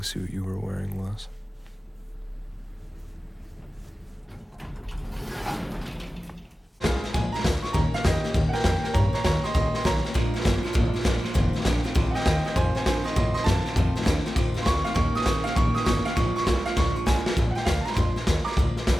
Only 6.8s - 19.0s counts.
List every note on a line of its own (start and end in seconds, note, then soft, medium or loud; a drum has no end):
6.84 7.03 C2 loud
6.84 7.04 F3 medium
6.84 7.04 G#3 medium
6.84 7.04 D4 medium
6.84 7.02 F4 loud
6.84 7.03 F4 medium
6.84 7.03 G#4 loud
6.84 kick medium
6.84 snare loud
6.84 hi-hat pedal medium
7.04 7.14 G#3 soft
7.04 7.14 D4 medium
7.04 7.14 F4 medium
7.04 muted upright bass stroke medium
7.04 snare soft
7.13 7.33 A#1 medium
7.13 7.34 A#2 medium
7.13 7.34 F3 medium
7.13 7.34 G#3 medium
7.13 7.34 D4 medium
7.13 7.33 F4 medium
7.13 7.33 G#5 loud
7.13 kick loud
7.13 snare soft
7.32 7.44 G#3 soft
7.32 7.45 D4 medium
7.32 7.45 F4 medium
7.32 7.43 A#5 loud
7.32 muted upright bass stroke medium
7.32 snare soft
7.39 snare soft
7.44 7.63 D2 medium
7.44 7.64 F3 medium
7.44 7.64 G#3 medium
7.44 7.63 D4 medium
7.44 7.62 F4 medium
7.44 kick medium
7.44 snare loud
7.44 hi-hat pedal medium
7.62 7.74 G#3 soft
7.62 7.74 D4 soft
7.62 7.74 F4 medium
7.62 7.73 C#6 medium
7.62 muted upright bass stroke medium
7.62 snare soft
7.73 7.92 D#2 medium
7.73 7.94 D#3 medium
7.73 7.94 A#3 medium
7.73 7.94 C#4 medium
7.73 7.93 G4 medium
7.73 7.93 A#5 loud
7.73 kick loud
7.73 snare soft
7.93 8.04 A#3 soft
7.93 8.04 C#4 medium
7.93 8.04 G4 medium
7.93 8.04 F5 loud
7.93 muted upright bass stroke medium
7.93 snare soft
8.04 8.22 F2 loud
8.04 8.24 D#3 medium
8.04 8.24 A#3 medium
8.04 8.24 C#4 medium
8.04 8.32 G4 medium
8.04 8.23 G4 medium
8.04 8.34 D#5 loud
8.04 kick loud
8.04 snare loud
8.04 hi-hat pedal medium
8.23 8.34 A#3 soft
8.23 8.34 C#4 medium
8.23 8.35 G4 medium
8.23 muted upright bass stroke medium
8.23 snare soft
8.34 8.53 D#2 medium
8.34 8.54 D#3 medium
8.34 8.55 A#3 medium
8.34 8.55 C#4 medium
8.34 8.54 G4 medium
8.34 kick loud
8.34 snare soft
8.49 8.51 F#5 medium
8.53 8.66 C#4 medium
8.53 8.65 G4 medium
8.53 8.63 A#4 loud
8.53 8.63 G5 loud
8.53 muted upright bass stroke medium
8.53 snare soft
8.57 8.65 A#3 soft
8.57 snare soft
8.64 8.82 F2 medium
8.64 8.85 D#3 medium
8.64 8.85 A#3 medium
8.64 8.85 C#4 medium
8.64 8.84 G4 medium
8.64 8.82 A#4 medium
8.64 8.82 G5 loud
8.64 kick medium
8.64 snare loud
8.64 hi-hat pedal medium
8.82 8.95 C#4 medium
8.82 8.95 G4 medium
8.82 8.94 A#4 medium
8.82 8.94 G5 loud
8.82 muted upright bass stroke medium
8.82 snare soft
8.87 8.94 A#3 soft
8.93 9.12 G2 medium
8.93 9.14 D#3 medium
8.93 9.14 A#3 medium
8.93 9.14 C#4 medium
8.93 9.12 G4 medium
8.93 9.12 C#5 medium
8.93 9.13 A#5 loud
8.93 kick loud
8.93 snare soft
9.13 9.24 A#3 soft
9.13 9.25 C#4 medium
9.13 9.24 G4 medium
9.13 9.22 C#5 medium
9.13 9.23 A#5 loud
9.13 muted upright bass stroke medium
9.13 snare soft
9.24 9.43 D#2 loud
9.24 9.44 D#3 medium
9.24 9.45 A#3 medium
9.24 9.44 C#4 medium
9.24 9.43 G4 medium
9.24 9.43 C#5 loud
9.24 9.44 A#5 loud
9.24 kick medium
9.24 snare loud
9.24 hi-hat pedal medium
9.43 9.54 A#3 soft
9.43 9.54 C#4 soft
9.43 9.55 G4 medium
9.43 9.53 D#5 medium
9.43 9.53 C6 loud
9.43 muted upright bass stroke medium
9.43 snare soft
9.54 9.73 C#2 medium
9.54 9.74 D#3 medium
9.54 9.75 A#3 medium
9.54 9.75 C#4 medium
9.54 9.73 G4 medium
9.54 9.73 D#5 medium
9.54 9.73 C6 loud
9.54 kick loud
9.54 snare soft
9.74 9.84 A#3 soft
9.74 9.84 C#4 medium
9.74 9.85 G4 medium
9.74 9.84 D#5 medium
9.74 9.85 C6 loud
9.74 muted upright bass stroke medium
9.74 snare soft
9.84 10.04 B1 medium
9.84 10.04 D#3 medium
9.84 10.05 A#3 medium
9.84 10.04 C#4 medium
9.84 10.03 G4 medium
9.84 10.13 C#5 medium
9.84 10.44 A#5 loud
9.84 kick medium
9.84 snare loud
9.84 hi-hat pedal medium
10.04 10.15 A#3 soft
10.04 10.15 C#4 medium
10.04 10.15 G4 medium
10.04 snare soft
10.14 10.34 A#1 medium
10.14 10.34 A#2 medium
10.14 10.43 A#2 medium
10.14 10.34 F3 medium
10.14 10.43 F3 loud
10.14 10.34 G#3 medium
10.14 10.33 D4 medium
10.14 10.33 F4 medium
10.14 kick loud
10.14 snare soft
10.34 10.44 G#3 medium
10.34 10.45 D4 medium
10.34 10.45 F4 medium
10.34 snare soft
10.40 10.62 A#2 loud
10.40 snare soft
10.45 10.63 G1 loud
10.45 10.65 F3 medium
10.45 10.63 G3 loud
10.45 10.64 G#3 medium
10.45 10.63 D4 medium
10.45 10.62 F4 medium
10.45 kick loud
10.45 snare loud
10.45 hi-hat pedal medium
10.63 10.73 A#2 medium
10.63 10.73 F3 medium
10.63 10.73 G#3 medium
10.63 10.73 D4 medium
10.63 10.73 F4 medium
10.63 muted upright bass stroke medium
10.63 snare soft
10.73 10.94 G#1 medium
10.73 10.94 A#2 medium
10.73 11.03 A#2 medium
10.73 10.94 F3 loud
10.73 11.03 F3 loud
10.73 10.94 G#3 loud
10.73 10.93 D4 loud
10.73 10.92 F4 loud
10.73 kick loud
10.73 snare soft
10.94 11.03 G#3 medium
10.94 11.04 D4 medium
10.94 11.05 F4 medium
10.94 snare soft
11.00 11.24 F3 medium
11.00 snare soft
11.05 11.23 A#1 medium
11.05 11.23 A#2 medium
11.05 11.23 F3 loud
11.05 11.25 G#3 medium
11.05 11.24 D4 medium
11.05 11.22 F4 medium
11.05 kick medium
11.05 snare loud
11.05 hi-hat pedal medium
11.24 11.34 A#2 medium
11.24 11.34 F3 medium
11.24 11.35 G#3 medium
11.24 11.35 D4 medium
11.24 11.34 F4 medium
11.24 muted upright bass stroke medium
11.24 snare soft
11.34 11.53 F1 loud
11.34 11.63 F2 medium
11.34 11.55 F2 medium
11.34 11.54 C3 medium
11.34 11.63 C3 medium
11.34 11.54 D#3 loud
11.34 11.53 A3 loud
11.34 11.53 C4 loud
11.34 11.52 F4 loud
11.34 kick loud
11.34 snare soft
11.53 11.64 D#3 medium
11.53 11.65 A3 medium
11.53 11.65 C4 medium
11.53 11.65 F4 medium
11.53 muted upright bass stroke medium
11.53 snare soft
11.60 11.83 F2 medium
11.60 snare soft
11.65 11.84 A#1 loud
11.65 11.83 D3 loud
11.65 11.85 D#3 medium
11.65 11.84 A3 medium
11.65 11.83 C4 medium
11.65 11.83 F4 medium
11.65 kick medium
11.65 snare loud
11.65 hi-hat pedal loud
11.84 11.94 F2 medium
11.84 11.95 C3 medium
11.84 11.94 D#3 medium
11.84 11.94 A3 medium
11.84 11.94 C4 medium
11.84 11.95 F4 medium
11.84 muted upright bass stroke medium
11.84 snare soft
11.95 12.15 C2 medium
11.95 12.15 F2 medium
11.95 12.23 F2 medium
11.95 12.15 C3 loud
11.95 12.24 C3 medium
11.95 12.15 D#3 medium
11.95 12.15 A3 medium
11.95 12.15 C4 loud
11.95 12.13 F4 loud
11.95 kick loud
11.95 snare soft
12.11 12.25 F4 medium
12.11 12.24 D#5 medium
12.11 12.13 F#5 medium
12.15 12.24 D#3 soft
12.15 12.25 A3 soft
12.15 12.26 C4 medium
12.15 12.24 G5 loud
12.15 muted upright bass stroke medium
12.15 snare soft
12.20 snare soft
12.25 12.45 D#2 medium
12.25 12.43 F2 medium
12.25 12.44 C3 medium
12.25 12.45 D#3 medium
12.25 12.45 A3 medium
12.25 12.44 C4 medium
12.25 12.43 F4 medium
12.25 12.44 D#5 medium
12.25 12.45 G5 medium
12.25 kick medium
12.25 snare loud
12.25 hi-hat pedal medium
12.44 12.55 F2 medium
12.44 12.55 C3 medium
12.44 12.55 D#3 soft
12.44 12.55 A3 soft
12.44 12.56 C4 soft
12.44 12.55 F4 medium
12.44 12.55 D#5 medium
12.44 12.56 G5 medium
12.44 muted upright bass stroke medium
12.44 snare soft
12.56 12.75 F2 medium
12.56 12.75 F2 loud
12.56 12.84 F2 medium
12.56 12.76 C3 medium
12.56 12.84 C3 loud
12.56 12.76 D#3 medium
12.56 12.75 A3 medium
12.56 12.74 C4 medium
12.56 12.74 F4 medium
12.56 12.74 C5 medium
12.56 12.75 G#5 loud
12.56 kick loud
12.56 snare soft
12.75 12.85 D#3 medium
12.75 12.86 A3 soft
12.75 12.86 C4 medium
12.75 12.86 F4 medium
12.75 12.84 C5 medium
12.75 12.85 G#5 loud
12.75 snare soft
12.85 13.04 F2 medium
12.85 13.04 G2 loud
12.85 13.04 D3 medium
12.85 13.05 D#3 medium
12.85 13.04 A3 medium
12.85 13.03 C4 medium
12.85 13.03 F4 medium
12.85 13.04 C5 medium
12.85 13.05 G#5 loud
12.85 kick medium
12.85 snare loud
12.85 hi-hat pedal loud
13.04 13.14 F2 medium
13.04 13.15 C3 medium
13.04 13.15 D#3 soft
13.04 13.16 A3 medium
13.04 13.16 C4 medium
13.04 13.15 F4 medium
13.04 13.14 D#5 medium
13.04 13.15 C6 loud
13.04 muted upright bass stroke soft
13.04 snare soft
13.16 13.44 F2 medium
13.16 13.36 F2 medium
13.16 13.35 A2 medium
13.16 13.44 C3 medium
13.16 13.36 C3 medium
13.16 13.36 D#3 medium
13.16 13.35 A3 medium
13.16 13.35 C4 medium
13.16 13.34 F4 medium
13.16 13.33 D#5 medium
13.16 13.33 C6 loud
13.16 kick loud
13.16 snare soft
13.34 13.45 D#3 soft
13.34 13.47 A3 soft
13.34 13.46 C4 medium
13.34 13.46 F4 medium
13.34 13.45 D#5 loud
13.34 13.45 C6 loud
13.34 muted upright bass stroke medium
13.34 snare soft
13.44 13.64 F2 medium
13.44 13.65 F#2 medium
13.44 13.64 C3 loud
13.44 13.66 D#3 medium
13.44 13.66 A3 medium
13.44 14.03 A5 loud
13.44 kick medium
13.44 snare loud
13.44 hi-hat pedal medium
13.48 13.65 C4 medium
13.48 13.65 F4 medium
13.65 13.74 F2 medium
13.65 13.74 C3 medium
13.65 13.76 D#3 soft
13.65 13.76 A3 soft
13.65 13.76 C4 soft
13.65 13.76 F4 medium
13.65 muted upright bass stroke medium
13.65 snare soft
13.75 14.04 F2 medium
13.75 13.95 F2 loud
13.75 13.96 F2 medium
13.75 14.04 C3 loud
13.75 13.96 C3 medium
13.75 13.96 D#3 medium
13.75 13.96 A3 medium
13.75 13.95 C4 medium
13.75 13.94 F4 medium
13.75 kick loud
13.75 snare soft
13.95 14.04 D#3 medium
13.95 14.05 A3 medium
13.95 14.06 C4 medium
13.95 14.06 F4 medium
13.95 muted upright bass stroke medium
13.95 snare soft
14.01 14.23 F2 medium
14.01 snare soft
14.05 14.25 D#2 loud
14.05 14.24 D3 loud
14.05 14.25 D#3 medium
14.05 14.26 A3 medium
14.05 14.25 C4 medium
14.05 14.25 F4 medium
14.05 kick medium
14.05 snare loud
14.05 hi-hat pedal loud
14.24 14.34 F2 medium
14.24 14.34 C3 medium
14.24 14.36 D#3 medium
14.24 14.36 A3 medium
14.24 14.36 C4 medium
14.24 14.36 F4 medium
14.24 muted upright bass stroke medium
14.24 snare soft
14.35 14.54 C2 medium
14.35 14.63 F2 medium
14.35 14.56 F2 loud
14.35 14.64 C3 loud
14.35 14.56 C3 medium
14.35 14.55 D#3 loud
14.35 14.55 A3 medium
14.35 14.54 C4 loud
14.35 14.53 F4 loud
14.35 kick loud
14.35 snare soft
14.54 14.64 D#3 medium
14.54 14.64 A3 medium
14.54 14.66 C4 medium
14.54 14.66 F4 medium
14.54 snare soft
14.61 14.83 F2 medium
14.61 14.65 C6 medium
14.61 snare soft
14.65 14.85 D2 loud
14.65 14.83 C3 loud
14.65 14.85 D#3 medium
14.65 14.85 A3 medium
14.65 14.84 C4 medium
14.65 14.84 F4 medium
14.65 14.85 C#6 loud
14.65 kick medium
14.65 snare loud
14.65 hi-hat pedal medium
14.84 14.95 F2 medium
14.84 14.94 C3 medium
14.84 14.93 D#3 soft
14.84 14.95 A3 medium
14.84 14.95 C4 medium
14.84 14.96 F4 medium
14.84 14.95 F5 loud
14.84 snare soft
14.94 15.14 D#2 medium
14.94 15.23 D#3 medium
14.94 15.15 D#3 medium
14.94 15.24 A#3 loud
14.94 15.15 A#3 medium
14.94 15.15 C#4 medium
14.94 15.14 G4 medium
14.94 15.14 C#6 loud
14.94 kick loud
14.94 snare soft
15.15 15.25 A#3 soft
15.15 15.26 C#4 medium
15.15 15.26 G4 medium
15.15 15.26 D#6 loud
15.15 muted upright bass stroke medium
15.15 snare soft
15.21 15.43 D#3 medium
15.21 snare soft
15.25 15.44 C#2 loud
15.25 15.45 D#3 medium
15.25 15.43 C4 medium
15.25 15.44 G4 medium
15.25 15.45 C#6 loud
15.25 kick loud
15.25 snare loud
15.25 hi-hat pedal loud
15.44 15.54 D#3 medium
15.44 15.54 A#3 loud
15.44 15.56 A#3 soft
15.44 15.56 C#4 medium
15.44 15.56 G4 medium
15.44 15.55 F5 loud
15.44 snare soft
15.55 15.75 A#1 medium
15.55 15.84 D#3 medium
15.55 15.76 D#3 medium
15.55 15.84 A#3 loud
15.55 15.76 A#3 medium
15.55 15.75 C#4 medium
15.55 15.75 G4 medium
15.55 15.75 C#6 loud
15.55 kick loud
15.55 snare soft
15.75 15.85 A#3 soft
15.75 15.86 C#4 medium
15.75 15.86 G4 medium
15.75 15.85 D#6 loud
15.75 snare soft
15.85 16.05 G1 medium
15.85 16.04 D#3 medium
15.85 16.06 D#3 medium
15.85 16.04 A#3 loud
15.85 16.06 A#3 medium
15.85 16.06 C#4 medium
15.85 16.04 G4 medium
15.85 16.04 C#6 loud
15.85 kick medium
15.85 snare loud
15.85 hi-hat pedal medium
16.05 16.15 D#3 medium
16.05 16.15 A#3 medium
16.05 16.17 A#3 soft
16.05 16.17 C#4 soft
16.05 16.16 G4 medium
16.05 16.16 F5 loud
16.05 snare soft
16.15 16.36 A#1 medium
16.15 16.44 A#2 medium
16.15 16.36 A#2 medium
16.15 16.44 F3 loud
16.15 16.36 F3 medium
16.15 16.36 G#3 medium
16.15 16.36 D4 medium
16.15 16.35 F4 loud
16.15 16.35 C#6 loud
16.15 kick loud
16.15 snare soft
16.36 16.46 G#3 soft
16.36 16.46 D4 medium
16.36 16.46 F4 medium
16.36 16.45 C#6 loud
16.36 snare soft
16.42 16.64 A#2 loud
16.42 16.66 F3 medium
16.42 16.64 G3 loud
16.42 16.45 C6 medium
16.47 16.66 C2 loud
16.47 16.66 G#3 medium
16.47 16.66 D4 medium
16.47 16.65 F4 medium
16.47 16.66 C#6 loud
16.47 kick medium
16.47 snare loud
16.47 hi-hat pedal loud
16.66 16.75 A#2 medium
16.66 16.76 F3 medium
16.66 16.76 G#3 soft
16.66 16.77 D4 medium
16.66 16.77 F4 medium
16.66 16.76 F5 loud
16.66 muted upright bass stroke medium
16.66 snare soft
16.77 16.96 D2 medium
16.77 17.05 A#2 medium
16.77 16.96 A#2 medium
16.77 16.96 F3 medium
16.77 17.05 F3 medium
16.77 16.97 G#3 medium
16.77 16.96 D4 medium
16.77 16.95 F4 medium
16.77 16.94 C#6 loud
16.77 kick loud
16.77 snare medium
16.95 17.05 G#3 soft
16.95 17.06 D4 medium
16.95 17.07 F4 medium
16.95 17.06 C#6 loud
16.95 muted upright bass stroke medium
17.06 17.26 C2 medium
17.06 17.24 A#2 medium
17.06 17.26 F3 medium
17.06 17.25 F3 medium
17.06 17.26 G#3 medium
17.06 17.26 D4 medium
17.06 17.25 F4 medium
17.06 17.36 G#5 loud
17.06 kick medium
17.06 snare medium
17.06 hi-hat pedal medium
17.26 17.36 A#2 medium
17.26 17.36 F3 loud
17.26 17.36 G#3 soft
17.26 17.36 D4 medium
17.26 17.37 F4 medium
17.26 muted upright bass stroke medium
17.26 snare loud
17.36 17.55 A#1 medium
17.36 17.56 A#2 medium
17.36 17.56 F3 medium
17.36 17.57 G#3 medium
17.36 17.55 D4 medium
17.36 17.54 F4 medium
17.36 kick loud
17.36 snare soft
17.51 17.53 F#5 medium
17.55 17.66 G#3 soft
17.55 17.67 D4 medium
17.55 17.66 F4 medium
17.55 17.66 G5 loud
17.55 muted upright bass stroke medium
17.55 snare soft
17.65 17.85 D2 loud
17.65 17.86 F3 medium
17.65 17.86 G#3 medium
17.65 17.86 D4 medium
17.65 17.84 F4 medium
17.65 17.85 F5 loud
17.65 kick medium
17.65 snare loud
17.65 hi-hat pedal medium
17.81 17.83 A5 medium
17.85 17.96 G#3 soft
17.85 17.96 D4 medium
17.85 17.96 F4 medium
17.85 17.96 A#5 medium
17.85 muted upright bass stroke medium
17.85 snare soft
17.90 17.93 B5 medium
17.90 snare soft
17.94 18.15 F2 medium
17.94 18.16 A#2 medium
17.94 18.16 F3 medium
17.94 18.17 G#3 medium
17.94 18.16 D4 medium
17.94 18.15 F4 medium
17.94 18.44 C6 medium
17.94 kick loud
17.94 snare soft
18.15 18.27 G#3 soft
18.15 18.27 D4 soft
18.15 18.27 F4 medium
18.15 muted upright bass stroke medium
18.15 snare soft
18.27 18.45 D#2 medium
18.27 18.46 F3 medium
18.27 18.47 G#3 medium
18.27 18.47 D4 medium
18.27 18.45 F4 medium
18.27 kick medium
18.27 snare loud
18.27 hi-hat pedal medium
18.44 18.58 D4 soft
18.44 18.57 F4 medium
18.44 18.73 A#5 medium
18.44 18.75 D6 medium
18.44 muted upright bass stroke medium
18.44 snare soft
18.49 18.58 G#3 soft
18.49 snare soft
18.57 18.75 D2 medium
18.57 18.77 A#2 medium
18.57 18.77 F3 medium
18.57 18.78 G#3 medium
18.57 18.77 D4 medium
18.57 18.76 F4 medium
18.57 kick loud
18.57 snare soft
18.75 18.87 G#3 soft
18.75 18.88 D4 soft
18.75 18.88 F4 medium
18.75 muted upright bass stroke medium
18.75 snare soft
18.87 19.00 C2 loud
18.87 19.00 F3 medium
18.87 19.00 G#3 medium
18.87 19.00 D4 medium
18.87 19.00 F4 medium
18.87 kick medium
18.87 snare loud
18.87 hi-hat pedal medium